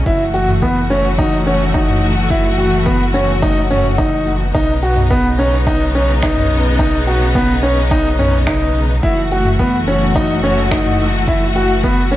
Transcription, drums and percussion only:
0.06 kick loud
0.06 shaker soft
0.35 shaker medium
0.48 mid tom medium
0.48 shaker soft
0.62 kick loud
0.62 shaker soft
0.90 shaker medium
1.04 shaker soft
1.18 kick loud
1.18 shaker soft
1.46 shaker medium
1.60 shaker soft
1.74 kick loud
1.74 shaker soft
1.89 mid tom medium
2.02 shaker medium
2.16 shaker soft
2.30 kick loud
2.30 shaker soft
2.58 shaker medium
2.73 shaker soft
2.86 kick loud
2.86 shaker soft
3.14 shaker medium
3.29 shaker soft
3.42 kick loud
3.42 shaker soft
3.70 mid tom medium
3.70 shaker medium
3.85 mid tom medium
3.85 shaker soft
3.98 kick loud
3.98 shaker soft
4.26 shaker medium
4.40 shaker soft
4.54 kick loud
4.54 shaker soft
4.83 shaker medium
4.96 mid tom medium
4.96 shaker soft
5.11 kick loud
5.11 shaker soft
5.38 shaker medium
5.53 shaker soft
5.67 kick loud
5.67 shaker soft
5.94 shaker medium
6.08 shaker soft
6.23 finger snap medium
6.23 kick loud
6.23 shaker soft
6.37 mid tom medium
6.51 shaker medium
6.65 shaker soft
6.79 kick loud
6.79 shaker soft
7.07 shaker medium
7.21 shaker soft
7.35 kick loud
7.35 shaker soft
7.63 shaker medium
7.77 shaker soft
7.91 kick loud
7.91 shaker soft
8.19 mid tom medium
8.19 shaker medium
8.33 shaker soft
8.47 finger snap medium
8.47 kick medium
8.47 shaker soft
8.75 shaker medium
8.89 shaker soft
9.03 kick loud
9.03 shaker soft
9.31 shaker medium
9.45 mid tom medium
9.45 shaker soft
9.59 kick loud
9.59 shaker soft
9.87 shaker medium
10.01 shaker soft
10.15 kick loud
10.15 shaker soft
10.44 shaker medium
10.58 shaker soft
10.71 finger snap medium
10.71 kick medium
10.71 shaker soft
10.85 mid tom medium
11.00 shaker medium
11.13 shaker soft
11.28 kick loud
11.28 shaker soft
11.56 shaker medium
11.70 shaker soft
11.84 kick medium
11.84 shaker soft
12.12 shaker medium

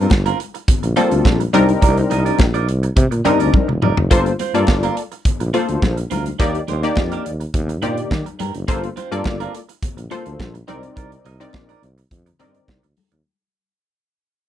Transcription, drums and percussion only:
0.10 kick loud
0.10 snare loud
0.10 high conga medium
0.26 closed hi-hat medium
0.40 closed hi-hat medium
0.55 closed hi-hat medium
0.68 kick loud
0.68 closed hi-hat loud
0.68 low conga medium
0.83 closed hi-hat medium
0.96 closed hi-hat medium
0.96 muted conga medium
1.11 closed hi-hat medium
1.25 kick loud
1.25 snare loud
1.25 high conga medium
1.40 closed hi-hat medium
1.54 closed hi-hat loud
1.54 high conga medium
1.69 closed hi-hat medium
1.82 kick loud
1.82 closed hi-hat loud
1.82 muted conga medium
1.98 closed hi-hat soft
2.11 closed hi-hat medium
2.11 muted conga medium
2.26 closed hi-hat medium
2.39 kick loud
2.39 snare loud
2.39 high conga medium
2.54 closed hi-hat soft
2.69 closed hi-hat medium
2.83 closed hi-hat medium
2.97 kick loud
2.97 closed hi-hat medium
2.97 muted conga soft
2.97 low conga medium
3.12 closed hi-hat medium
3.25 closed hi-hat medium
3.25 muted conga medium
3.25 low conga medium
3.40 closed hi-hat medium
3.54 kick loud
3.54 high tom medium
3.54 high conga medium
3.69 mid tom medium
3.82 mid tom loud
3.82 high conga medium
3.97 floor tom loud
4.11 kick loud
4.11 closed hi-hat loud
4.11 muted conga soft
4.26 closed hi-hat medium
4.39 closed hi-hat medium
4.39 muted conga soft
4.55 closed hi-hat medium
4.67 kick loud
4.67 snare loud
4.67 high conga medium
4.83 closed hi-hat medium
4.97 closed hi-hat medium
5.12 closed hi-hat medium
5.25 kick loud
5.25 closed hi-hat loud
5.25 low conga medium
5.40 closed hi-hat medium
5.54 closed hi-hat medium
5.54 muted conga medium
5.69 closed hi-hat medium
5.82 kick loud
5.82 snare loud
5.82 high conga medium
5.97 closed hi-hat medium
6.11 closed hi-hat medium
6.11 high conga medium
6.26 closed hi-hat medium
6.40 kick loud
6.40 closed hi-hat medium
6.40 muted conga medium
6.55 closed hi-hat soft
6.68 closed hi-hat medium
6.68 muted conga medium
6.83 closed hi-hat medium
6.96 kick loud
6.96 snare loud
6.96 high conga medium
7.12 closed hi-hat medium
7.26 closed hi-hat medium
7.41 closed hi-hat medium
7.54 kick loud
7.54 closed hi-hat medium
7.54 muted conga soft
7.54 low conga medium
7.69 closed hi-hat medium
7.82 closed hi-hat medium
7.82 muted conga medium
7.82 low conga medium
7.97 closed hi-hat medium
8.11 kick loud
8.11 snare loud
8.11 high conga medium
8.26 closed hi-hat medium
8.40 closed hi-hat medium
8.40 high conga medium
8.55 closed hi-hat medium
8.68 kick loud
8.68 closed hi-hat medium
8.68 muted conga medium
8.84 closed hi-hat medium
8.97 closed hi-hat medium
8.97 muted conga soft
9.12 closed hi-hat medium
9.24 kick loud
9.24 snare loud
9.24 high conga medium
9.40 closed hi-hat medium
9.55 closed hi-hat medium
9.69 closed hi-hat medium
9.83 kick loud
9.83 closed hi-hat loud
9.83 low conga medium
9.98 closed hi-hat medium
10.11 closed hi-hat medium
10.11 muted conga medium
10.26 closed hi-hat medium
10.40 kick loud
10.40 snare loud
10.40 high conga medium
10.55 closed hi-hat medium
10.68 closed hi-hat medium
10.68 high conga medium
10.83 closed hi-hat medium
10.97 kick loud
10.97 closed hi-hat medium
10.97 muted conga soft
11.12 closed hi-hat soft
11.25 closed hi-hat medium
11.25 muted conga soft
11.41 closed hi-hat medium
11.53 kick loud
11.53 snare loud
11.53 high conga medium
11.69 closed hi-hat medium
11.83 closed hi-hat medium
11.98 closed hi-hat medium
12.11 kick loud
12.11 closed hi-hat loud
12.11 low conga medium
12.26 closed hi-hat medium
12.40 closed hi-hat medium
12.40 muted conga medium
12.40 low conga medium
12.54 closed hi-hat medium
12.68 kick loud
12.68 snare loud
12.68 high conga medium
12.83 closed hi-hat soft
12.97 open hi-hat medium
12.97 high conga medium
13.12 closed hi-hat medium

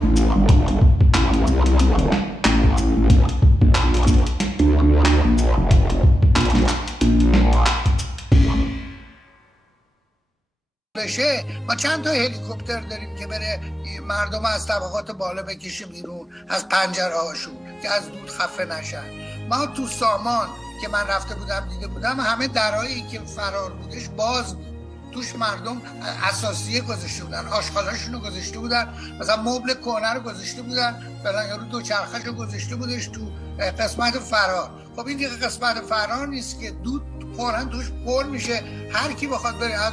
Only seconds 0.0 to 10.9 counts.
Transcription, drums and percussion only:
0.16 shaker medium
0.49 kick loud
0.49 closed hi-hat medium
0.68 closed hi-hat soft
0.81 kick loud
1.01 kick loud
1.14 clap loud
1.14 closed hi-hat medium
1.34 closed hi-hat soft
1.47 shaker medium
1.66 closed hi-hat soft
1.79 closed hi-hat medium
1.99 closed hi-hat soft
2.12 snare medium
2.45 clap loud
2.45 closed hi-hat medium
2.64 kick medium
2.77 shaker medium
3.10 kick loud
3.10 closed hi-hat medium
3.29 closed hi-hat soft
3.42 kick loud
3.62 kick loud
3.75 clap loud
3.75 closed hi-hat medium
3.94 closed hi-hat soft
3.97 closed hi-hat soft
4.03 closed hi-hat soft
4.07 kick medium
4.07 closed hi-hat soft
4.07 shaker medium
4.14 closed hi-hat soft
4.18 closed hi-hat soft
4.27 closed hi-hat soft
4.40 snare soft
4.40 closed hi-hat medium
4.59 closed hi-hat soft
5.05 clap loud
5.05 closed hi-hat medium
5.38 shaker medium
5.71 kick loud
5.71 closed hi-hat medium
5.90 closed hi-hat soft
6.03 kick loud
6.23 kick loud
6.36 clap loud
6.36 closed hi-hat medium
6.41 closed hi-hat medium
6.45 closed hi-hat medium
6.50 closed hi-hat soft
6.55 snare soft
6.55 closed hi-hat soft
6.58 closed hi-hat soft
6.62 closed hi-hat soft
6.65 clap medium
6.65 closed hi-hat soft
6.65 shaker medium
6.88 closed hi-hat medium
7.01 closed hi-hat medium
7.20 closed hi-hat soft
7.34 snare medium
7.53 closed hi-hat soft
7.66 clap loud
7.66 closed hi-hat medium
7.86 kick medium
7.86 closed hi-hat soft
7.99 shaker medium
8.18 closed hi-hat soft
8.32 kick loud
8.32 crash medium

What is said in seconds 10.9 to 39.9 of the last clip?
بشه. ما چند تا هلیکوپتر داریم که بره مردم از طبقات بالا بکشیم بیرون از پنجره هاشون که از دود خفه نشن. ما تو سامان که من رفته بودم دیده بودم همه درایی که فرار بودش باز بود. توش مردم اساسیه گذاشته بودن آشغالاشون رو گذاشته بودن. مثلا مبل کهنه رو گذاشته بودن. فلان یارو دو چرخش رو گذاشته بودش تو قسمت فرار. خب این دیگه قسمت فرار نیست که دود فورا توش پر میشه. هر کی بخواد بره از